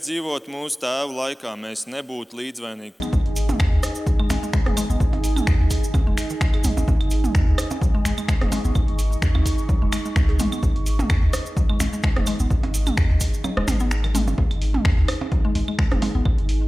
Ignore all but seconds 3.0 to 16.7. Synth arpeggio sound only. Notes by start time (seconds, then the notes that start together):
3.02 B3
4.19 G#3
4.30 G#3
4.43 G#3
4.54 G#3
4.66 G#4
4.77 G#3
4.90 B3
6.07 G#3
6.31 D#3
6.54 G#4
6.65 F#3
7.82 F#3
7.95 G#3
8.05 G#3
8.18 G#3
8.28 G#3
8.41 G#4
8.52 G#3
8.65 B3
9.69 F#3
9.82 G#3
9.93 G#3
10.05 G#3
10.16 G#3
10.29 G#4
10.40 G#3
10.52 B3
11.57 F#3
11.70 G#3
11.80 G#3
11.93 G#3
12.04 G#3
12.16 G#4
12.27 G#3
12.40 B3
13.44 F#3
13.57 G#3
13.80 B3
14.04 D#3
14.15 G#3
15.32 F#3
15.45 G#3
15.55 G#3
15.68 G#3
15.79 G#3
15.91 G#4
16.02 G#3
16.15 B3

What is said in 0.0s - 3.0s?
dzīvotu mūsu tēvu laikā, mēs nebūtu līdzvainīgi